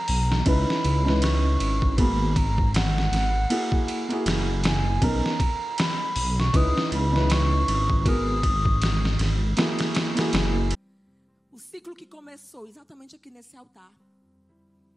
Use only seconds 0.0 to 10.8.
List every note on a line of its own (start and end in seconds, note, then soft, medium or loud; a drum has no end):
0.00 0.47 A#5 loud
0.08 0.43 B1 medium
0.08 open hi-hat medium
0.32 snare medium
0.45 0.65 C#2 loud
0.45 1.00 C#4 medium
0.45 1.01 D#4 medium
0.45 1.01 E4 medium
0.45 1.02 B4 medium
0.45 1.25 B5 loud
0.45 kick loud
0.45 ride medium
0.70 snare medium
0.85 1.57 C#2 loud
0.85 ride medium
1.05 1.95 C#4 medium
1.05 1.96 D#4 medium
1.05 1.97 E4 medium
1.05 snare soft
1.09 1.98 B4 loud
1.22 1.98 C#6 loud
1.22 snare loud
1.22 ride medium
1.60 3.09 G#1 medium
1.60 ride medium
1.82 kick loud
1.98 2.31 A#3 medium
1.98 2.30 B3 medium
1.98 2.30 F#4 medium
1.98 2.31 G#4 medium
1.98 2.38 B5 loud
1.98 kick loud
1.98 ride medium
2.36 2.74 A#5 loud
2.36 kick loud
2.36 ride medium
2.58 kick medium
2.74 4.35 F#5 loud
2.74 snare loud
2.74 ride medium
2.98 snare medium
3.12 3.46 G#1 medium
3.12 snare soft
3.12 ride medium
3.49 4.04 A#3 medium
3.49 4.05 E4 medium
3.49 4.05 F#4 medium
3.49 4.05 G#4 medium
3.49 ride medium
3.72 kick medium
3.88 ride medium
4.09 4.99 A#3 medium
4.09 5.00 E4 medium
4.09 5.01 F#4 medium
4.09 ride soft
4.13 5.01 G#4 loud
4.26 4.99 F#1 medium
4.26 snare loud
4.26 ride medium
4.64 5.05 G#5 medium
4.64 snare loud
4.64 ride medium
5.01 5.21 B1 loud
5.01 5.33 B3 medium
5.01 5.34 C#4 medium
5.01 5.34 D#4 medium
5.01 5.35 A#4 loud
5.01 5.82 A#5 loud
5.01 kick loud
5.01 ride medium
5.26 snare medium
5.40 kick loud
5.40 ride medium
5.78 6.41 B5 loud
5.78 snare loud
5.78 ride medium
6.16 6.50 B1 medium
6.16 open hi-hat medium
6.40 6.58 C#6 loud
6.40 snare medium
6.53 6.73 C#2 medium
6.53 7.08 C#4 medium
6.53 7.08 D#4 medium
6.53 7.09 E4 medium
6.53 7.09 B4 loud
6.53 6.93 D#6 loud
6.53 kick loud
6.53 ride medium
6.78 snare medium
6.92 7.65 C#2 medium
6.92 7.34 B5 loud
6.92 ride medium
7.12 8.03 C#4 medium
7.12 8.03 D#4 medium
7.12 8.04 E4 medium
7.16 8.05 B4 loud
7.16 snare soft
7.30 8.10 C#6 loud
7.30 snare loud
7.30 ride medium
7.68 9.17 G#1 medium
7.68 ride medium
7.90 kick loud
8.05 8.37 B3 medium
8.05 8.37 F#4 medium
8.05 8.38 G#4 medium
8.05 8.38 A#4 loud
8.05 9.21 D#6 loud
8.05 kick loud
8.05 ride medium
8.43 kick loud
8.43 ride medium
8.65 kick medium
8.82 snare loud
8.82 ride medium
9.05 snare medium
9.19 9.54 G#1 medium
9.19 snare soft
9.19 ride medium
9.57 10.12 A#3 medium
9.57 10.12 E4 medium
9.57 10.12 F#4 medium
9.57 10.13 G#4 medium
9.57 snare loud
9.57 ride medium
9.79 snare loud
9.79 ride medium
9.95 snare loud
9.95 ride medium
10.15 10.75 A#3 medium
10.15 10.75 E4 medium
10.15 10.75 F#4 medium
10.15 ride medium
10.19 10.75 G#4 medium
10.19 snare loud
10.33 10.75 F#1 medium
10.33 snare loud
10.33 ride medium
10.71 ride medium